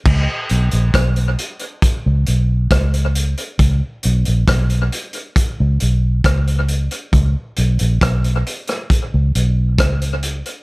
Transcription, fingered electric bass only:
0.06 0.26 C#2 loud
0.51 0.71 B1 loud
0.73 0.93 A#1 medium
0.94 1.35 B1 medium
2.06 2.26 C#2 medium
2.28 2.68 B1 medium
2.71 3.34 C#2 loud
3.60 3.80 C#2 loud
4.05 4.25 B1 loud
4.28 4.47 A#1 medium
4.48 4.88 B1 medium
5.60 5.79 C#2 medium
5.82 6.22 B1 medium
6.25 6.87 C#2 medium
7.13 7.34 C#2 loud
7.58 7.78 B1 medium
7.81 8.00 A#1 medium
8.02 8.42 B1 medium
9.14 9.33 C#2 medium
9.35 9.79 B1 medium
9.79 10.41 C#2 medium

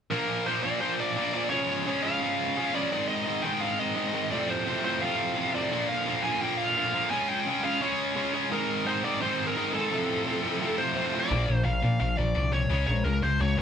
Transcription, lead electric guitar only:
0.11 0.47 A#4 medium
0.46 0.63 C5 medium
0.63 0.81 D5 medium
0.81 1.00 C5 medium
1.00 1.33 D5 medium
1.34 1.50 D5 medium
1.50 2.05 C#5 medium
2.02 2.75 F5 medium
2.74 3.07 D5 medium
3.08 3.45 D#5 loud
3.42 3.61 G5 medium
3.61 3.79 F5 medium
3.79 4.31 D#5 medium
4.31 4.50 D5 loud
4.50 4.84 C5 medium
4.85 5.03 C5 medium
5.02 5.51 F5 medium
5.55 5.87 D5 medium
5.89 6.23 F5 loud
6.23 6.41 G#5 loud
6.41 6.57 G5 loud
6.57 7.10 F5 loud
7.10 7.29 G#5 loud
7.29 7.62 G5 loud
7.64 7.82 F5 medium
7.82 8.30 C#5 medium
8.52 8.88 A#4 loud
8.86 9.04 C5 medium
9.04 9.21 D5 medium
9.22 9.48 C5 medium
9.47 9.73 A#4 medium
9.74 11.09 A4 medium
10.78 11.20 C5 medium
11.19 11.62 D5 loud
11.65 11.98 F5 loud
12.00 12.17 F5 loud
12.17 12.53 D5 loud
12.53 12.85 C#5 medium
12.87 13.04 C#5 medium
13.04 13.23 A#4 medium
13.23 13.41 C5 medium
13.41 13.58 C#5 medium

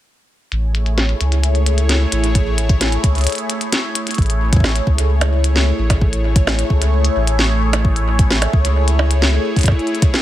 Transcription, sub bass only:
0.52 1.14 A1 medium
1.21 2.06 C#2 medium
2.12 2.97 A1 medium
3.04 3.27 C#2 medium
4.18 4.80 A1 medium
4.87 5.72 C#2 medium
5.79 6.64 A1 medium
6.70 7.09 C#2 medium
7.16 8.47 A1 loud
8.53 9.38 C#2 medium

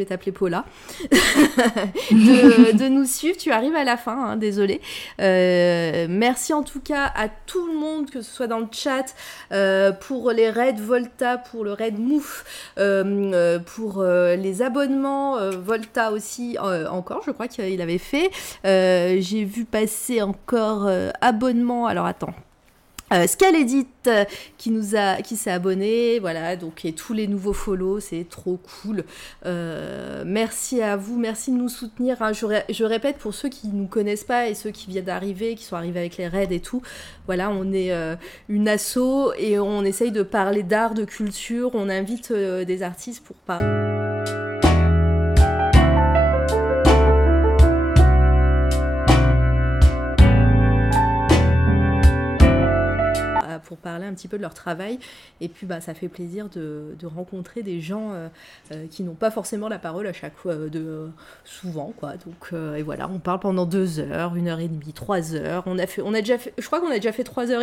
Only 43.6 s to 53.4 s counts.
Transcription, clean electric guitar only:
44.64 44.87 E3 medium
44.64 44.87 G#3 medium
44.64 44.86 D4 medium
44.64 44.86 F#4 medium
45.74 45.97 D3 medium
45.74 45.97 C4 medium
45.74 45.97 E4 medium
45.74 45.98 F#4 medium
46.86 47.09 D3 medium
46.86 47.09 C4 medium
46.86 47.08 E4 medium
46.86 47.08 F#4 medium
49.08 49.31 D3 medium
49.08 49.31 C4 medium
49.08 49.30 E4 medium
49.08 49.30 F#4 medium
50.19 50.41 A2 medium
50.19 50.42 G3 medium
50.19 50.42 B3 medium
50.19 50.42 C#4 medium
51.30 51.53 A2 medium
51.30 51.52 G3 medium
51.30 51.52 B3 medium
51.30 51.52 C#4 medium
52.41 52.63 D3 medium
52.41 52.63 F#3 medium
52.41 52.63 C4 medium
52.41 52.64 E4 medium

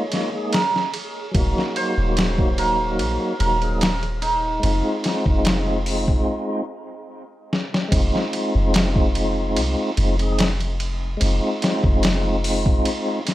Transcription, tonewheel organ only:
0.10 0.29 G#3 medium
0.10 0.30 A#3 medium
0.10 0.31 D#4 medium
0.14 0.31 F4 medium
0.32 0.63 G#3 medium
0.32 0.64 A#3 medium
0.32 0.65 D#4 medium
0.32 0.65 G#4 medium
1.32 3.34 F#3 medium
1.32 3.35 A#3 medium
1.37 3.36 D#4 medium
1.37 3.38 F#4 medium
3.39 3.58 F#3 medium
3.39 3.59 A#3 medium
3.39 3.59 D#4 medium
3.43 3.60 F#4 medium
3.60 3.92 F#3 medium
3.60 3.93 A#3 medium
3.60 3.93 D#4 medium
3.64 3.94 G#4 medium
4.60 6.62 G#3 medium
4.60 6.64 C4 medium
4.65 6.65 D#4 medium
4.65 6.66 F4 loud
7.88 9.91 G#3 medium
7.88 9.92 C4 medium
7.94 9.94 D#4 medium
7.94 9.95 F4 loud
9.96 10.15 G#3 medium
9.96 10.16 C4 medium
9.96 10.17 D#4 medium
9.96 10.17 F4 medium
10.18 10.50 G#3 medium
10.18 10.50 C4 medium
10.18 10.51 D#4 medium
10.18 10.52 G#4 medium
11.17 13.20 G#3 medium
11.17 13.21 C4 medium
11.23 13.23 D#4 medium
11.23 13.24 F4 loud
13.25 13.35 G#3 medium
13.25 13.35 C4 medium
13.25 13.35 D#4 medium
13.30 13.35 F4 medium

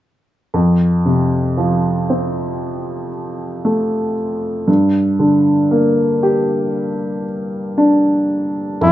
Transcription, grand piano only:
0.54 4.64 F2 soft
1.06 3.09 C3 soft
1.57 3.60 F3 soft
2.10 4.13 C4 soft
3.65 4.65 A3 soft
4.68 8.78 G2 soft
5.19 7.23 D3 soft
5.71 7.74 A#3 soft
6.23 8.26 G4 soft
7.78 8.78 D4 soft
8.81 8.91 F2 soft

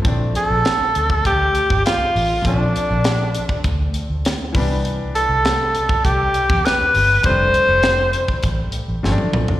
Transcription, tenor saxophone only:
0.36 1.22 A4 loud
1.26 1.82 G4 loud
1.86 2.42 F4 medium
2.47 3.62 D4 medium
5.15 6.06 A4 medium
6.05 6.67 G4 loud
6.65 7.25 B4 loud
7.26 8.41 C5 loud

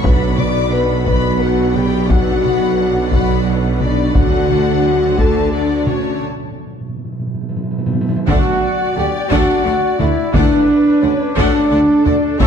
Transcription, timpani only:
0.04 1.03 B2 medium
6.21 6.28 B2 soft
6.29 6.35 B2 soft
6.36 6.42 B2 soft
6.44 6.50 B2 soft
6.51 6.57 B2 soft
6.59 6.65 B2 soft
6.67 6.72 B2 soft
6.73 6.79 B2 soft
6.81 6.88 B2 soft
6.89 6.95 B2 soft
6.97 7.04 B2 soft
7.05 7.11 B2 soft
7.12 7.18 B2 soft
7.19 7.26 B2 medium
7.27 7.33 B2 soft
7.34 7.40 B2 medium
7.41 7.48 B2 medium
7.49 7.55 B2 medium
7.56 7.62 B2 medium
7.63 7.70 B2 medium
7.71 7.77 B2 medium
7.78 7.85 B2 medium
7.86 7.92 B2 medium
7.93 8.00 B2 medium
8.01 8.08 B2 medium
8.09 8.15 B2 medium
8.16 8.23 B2 medium

